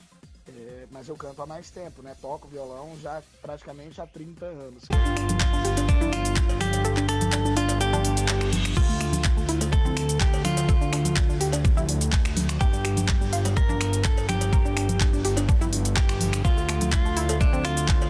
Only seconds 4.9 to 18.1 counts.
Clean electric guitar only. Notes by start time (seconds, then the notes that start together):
4.93 F4
5.41 F4
5.89 D4
6.13 F4
6.61 G4
7.09 A4
7.57 F4
7.81 G4
8.77 F4
9.73 A4
10.21 G4
10.45 F4
12.61 G4
13.57 A#4
14.05 A4
14.29 G4
15.97 G4
16.45 F4
16.93 F4
17.41 D4
17.65 F4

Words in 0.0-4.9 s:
É, mas eu canto há mais tempo, né? Toco violão já praticamente há 30 anos.